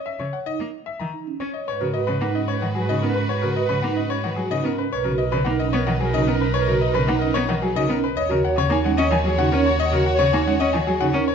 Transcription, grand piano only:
\new Staff \with { instrumentName = "Grand piano" } { \time 3/4 \key fis \mixolydian \tempo 4 = 111 e''16 cis''16 fis''16 dis''16 r8 e''16 ais''16 r8 cis''16 dis''16 | \key gis \minor cis''16 ais'16 dis''16 b'16 fis''16 dis''16 cis''16 fis''16 gis'16 dis''16 ais'16 b'16 | cis''16 ais'16 dis''16 b'16 fis''16 dis''16 cis''16 fis''16 gis'16 dis''16 ais'16 b'16 | cis''16 ais'16 dis''16 b'16 fis''16 dis''16 cis''16 fis''16 gis'16 dis''16 ais'16 b'16 |
cis''16 ais'16 dis''16 b'16 fis''16 dis''16 cis''16 fis''16 gis'16 dis''16 ais'16 b'16 | dis''16 ais'16 fis''16 cis''16 gis''16 fis''16 dis''16 gis''16 gis'16 fis''16 ais'16 cis''16 | dis''16 ais'16 fis''16 cis''16 gis''16 fis''16 dis''16 gis''16 gis'16 fis''16 ais'16 cis''16 | }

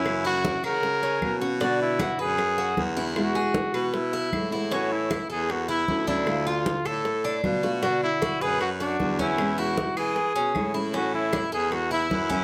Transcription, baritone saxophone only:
\new Staff \with { instrumentName = "Baritone saxophone" } { \clef bass \time 4/4 \key a \major \tempo 4 = 154 fis,4. cis4. b,4~ | b,4. fis,4. e,4~ | e,8. r8. b,4. a,4~ | a,4. e,4. d,4~ |
d,4. a,4. b,4~ | b,8. r8. fis,4. e,4~ | e,4. e4 b,8 a,4~ | a,4. e,4. fis,4 | }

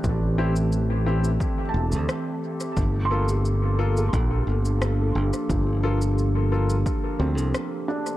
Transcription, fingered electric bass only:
\new Staff \with { instrumentName = "Fingered electric bass" } { \clef bass \time 4/4 \key g \dorian \tempo 4 = 88 a,,2 r8 e,,16 d,16 r4 | g,,2 bes,,8 g,,4 g,,16 r16 | g,,2 r8 d,16 c,16 r4 | }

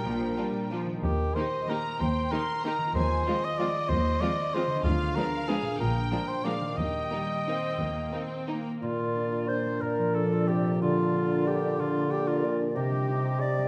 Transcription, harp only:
\new Staff \with { instrumentName = "Harp" } { \time 3/4 \key ees \major \tempo 4 = 184 << { r2. | r2. | r2. | r2. |
r2. | r2. | r2. | r2. |
r2. | \key bes \major bes,8 bes8 d'8 f'8 d'8 bes8 | bes,8 f8 d'8 f'8 d'8 bes8 | d8 d'8 f'8 bes'8 f'8 d'8 |
d8 bes8 f'8 bes'8 f'8 d'8 | c8 g8 ees'8 c''8 ees'8 g8 | } \\ { <bes, bes d' bes'>2. | <ees bes ees' bes'>2.~ | <ees bes ees' bes'>2. | <ees c' f' aes'>2.~ |
<ees c' f' aes'>2. | <d b d' aes'>2. | <bes, bes d' aes'>2. | <ees bes ees' g'>2.~ |
<ees bes ees' g'>2.~ | <ees bes ees' g'>2.~ | <ees bes ees' g'>2. | r2. |
r2. | r2. | } >> }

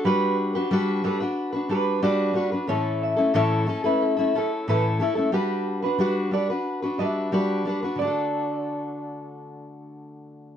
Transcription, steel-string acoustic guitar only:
\new Staff \with { instrumentName = "Steel-string acoustic guitar" } { \time 4/4 \key d \major \tempo 4 = 91 <g d' fis' b'>8. <d' fis' b'>16 <g d' fis' b'>8 <g d' fis' b'>16 <d' fis' b'>8 <d' fis' b'>16 <g d' fis' b'>8 <g d' fis' b'>8 <g d' fis' b'>16 <d' fis' b'>16 | <a, e a cis' e' a'>8. <a cis' e' a'>16 <a, e a cis' e' a'>8 <a cis' e' a'>16 <a cis' e' a'>8 <a cis' e' a'>16 <a cis' e' a'>8 <a, e a cis' e' a'>8 <a cis' e' a'>16 <a cis' e' a'>16 | <g d' fis' b'>8. <d' fis' b'>16 <g d' fis' b'>8 <g d' fis' b'>16 <d' fis' b'>8 <d' fis' b'>16 <g d' fis' b'>8 <g d' fis' b'>8 <g d' fis' b'>16 <d' fis' b'>16 | <d a d' fis' a'>1 | }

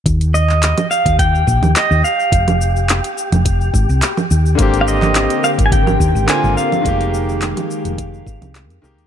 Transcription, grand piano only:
\new Staff \with { instrumentName = "Grand piano" } { \time 4/4 \key f \dorian \tempo 4 = 106 r1 | r1 | <d bes c' g'>2. <d bes c' f'>4 | <ees aes bes g'>2. r8 <ees aes bes g'>8 | }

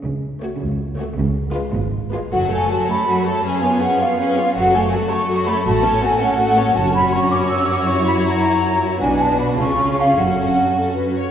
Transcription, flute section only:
\new Staff \with { instrumentName = "Flute section" } { \time 6/8 \key fis \minor \tempo 4. = 107 r2. | r2. | fis''8 gis''8 a''8 b''4 a''8 | gis''4 fis''8 eis''4. |
fis''8 gis''8 a''8 cis'''4 b''8 | a''4 gis''8 fis''4. | a''8 b''8 cis'''8 d'''8 e'''8 d'''8 | cis'''8 b''8 ais''2 |
gis''8 a''8 b''8 cis'''4 eis''8 | fis''4. r4. | }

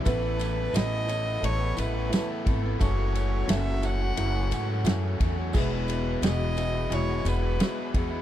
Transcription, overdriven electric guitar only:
\new Staff \with { instrumentName = "Overdriven electric guitar" } { \time 4/4 \key e \major \tempo 4 = 88 <a, e a b e'>16 <a b e'>16 <e a b e'>8 <a, e a b e'>8 <e a b e'>16 <a b e'>8 <a b e'>16 <e a b e'>16 <a b e'>16 <a, e a b e'>8 <e a b e'>16 <a b e'>16 | <fis, cis fis a cis' fis'>16 <fis a cis' fis'>16 <fis a cis' fis'>8 <fis, cis fis a cis' fis'>8 <fis a cis' fis'>16 <fis a cis' fis'>8 <fis a cis' fis'>16 <fis a cis' fis'>16 <fis a cis' fis'>16 <fis, cis fis a cis' fis'>8 <fis a cis' fis'>16 <fis a cis' fis'>16 | <e, b, e gis b e'>16 <e gis b e'>16 <e gis b e'>8 <e, b, e gis b e'>8 <e gis b e'>16 <e gis b e'>8 <e gis b e'>16 <e gis b e'>16 <e gis b e'>16 <e, b, e gis b e'>8 <e gis b e'>16 <e gis b e'>16 | }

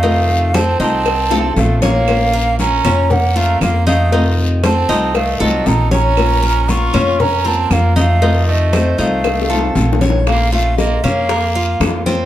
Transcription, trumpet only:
\new Staff \with { instrumentName = "Trumpet" } { \time 4/4 \key bes \minor \tempo 4 = 117 a4 c'8 c'4. a8 bes8~ | bes4 des'4 bes8 a8 bes8 a8~ | a8 r8 c'4 a8 ges8 ees'8 des'8~ | des'4 f'4 des'8 c'8 bes8 a8~ |
a8 a4 a2 r8 | bes8 a8 bes8 bes2 r8 | }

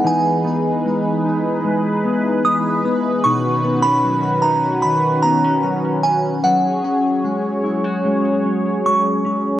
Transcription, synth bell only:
\new Staff \with { instrumentName = "Synth bell" } { \time 4/4 \key e \major \tempo 4 = 75 gis''2 r4 dis'''4 | cis'''8. b''8. ais''8 b''8 ais''4 gis''8 | fis''4 r2 cis'''4 | }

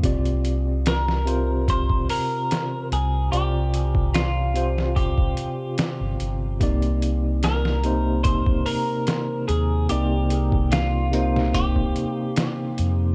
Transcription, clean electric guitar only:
\new Staff \with { instrumentName = "Clean electric guitar" } { \time 4/4 \key c \minor \tempo 4 = 73 r4 bes'4 c''8 bes'4 aes'8 | g'4 f'4 g'4 r4 | r4 bes'4 c''8 bes'4 aes'8 | g'4 f'4 g'4 r4 | }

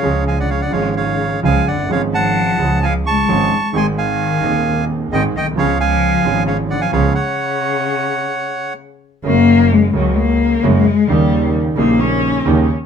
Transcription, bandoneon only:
\new Staff \with { instrumentName = "Bandoneon" } { \time 4/4 \key cis \phrygian \tempo 4 = 131 <cis'' eis''>8 <eis'' gis''>16 <d'' fis''>16 <cis'' eis''>16 <d'' fis''>16 <cis'' eis''>8 <cis'' eis''>4 <eis'' gis''>8 <d'' fis''>8 | <cis'' eis''>8 <fis'' a''>4. <eis'' gis''>8 <a'' cis'''>4. | <gis'' bis''>8 <eis'' gis''>2 r8 <dis'' g''>8 <dis'' g''>8 | <cis'' eis''>8 <eis'' gis''>4. <cis'' eis''>8 <d'' fis''>16 <eis'' gis''>16 <cis'' eis''>8 <cis'' fis''>8~ |
<cis'' fis''>2. r4 | \key fis \major r1 | r1 | }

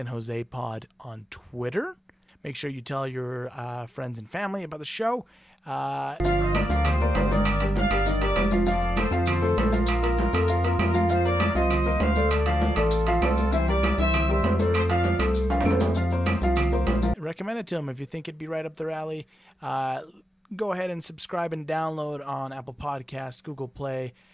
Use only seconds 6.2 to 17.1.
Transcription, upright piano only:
\new Staff \with { instrumentName = "Upright piano" } { \time 4/4 \key f \mixolydian \tempo 4 = 197 <f f' f''>4 <bes bes' d''>8 <f f' f''>4 <bes bes' d''>8 <bes bes' d''>8 <ees ees' d''>8~ | <ees ees' d''>8 <g g' bes'>4 <g g' bes'>8 <ees ees' ees''>8 <g g' bes'>4 <f f' f''>8 | <f f' f''>4 <a a' c''>8 <f f' f''>4 <a a' c''>8 <a a' c''>8 <f f' f''>8~ | <f f' f''>8 <bes f' bes'>4 <a a' bes'>8 <f f' f''>8 <bes f' bes'>4 <f f' f''>8 |
<f f' f''>8 <bes bes' c''>4 <f f' f''>4 <bes bes' c''>4 <a a' d''>8~ | <a a' d''>8 <f f' f''>4 <a a' d''>4 <f f' f''>8 <a a' d''>4 | <e e' e''>8 <g g' bes'>4 <e e' e''>4 <g g' bes'>4 <a a' c''>8~ | <a a' c''>8 <f f' f''>4 <a a' c''>4 <f f' f''>8 <a a' c''>4 |
<f f' f''>8 <bes bes' c''>4 <f f' f''>4 <bes bes' c''>4 <f f' bes'>8 | }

